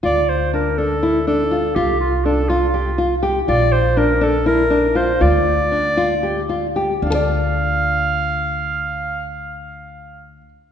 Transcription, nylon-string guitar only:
X:1
M:7/8
L:1/8
Q:1/4=119
K:Dm
V:1 name="Nylon-string guitar"
F2 D D E D F | F2 D F G F G | F2 D D E D F | F2 D F G F G |
[DFAd]6- [DFAd]- | [DFAd]6- [DFAd] |]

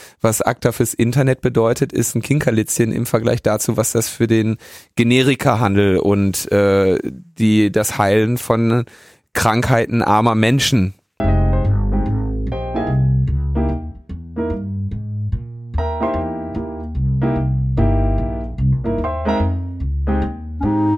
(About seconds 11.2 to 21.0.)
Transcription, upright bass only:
X:1
M:4/4
L:1/8
Q:"Swing" 1/4=147
K:Cphr
V:1 name="Upright bass" clef=bass
F,,,2 G,,,2 A,,,2 B,,,2 | C,,2 D,,2 ^D,, z =E,,2 | G,,2 A,,2 B,,2 ^D,,2 | =E,,2 ^D,,2 C,,2 C,,2 |
G,,,2 B,,,2 (3C,, B,,, G,,, ^D,,2 | F,,2 D,,2 E,,2 A,,2 |]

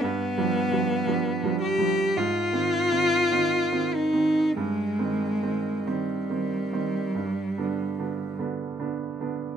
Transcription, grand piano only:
X:1
M:4/4
L:1/8
Q:1/4=49
K:Gphr
V:1 name="Grand piano" clef=bass
(3G,, [F,G,D] [F,G,D] (3[F,G,D] [F,G,D] [F,G,D] (3A,, [E,C] [E,C] (3[E,C] [E,C] [E,C] | (3G,, [E,C] [E,C] (3[E,C] [E,C] [E,C] (3G,, [D,=B,D] [D,B,D] (3[D,B,D] [D,B,D] [D,B,D] |]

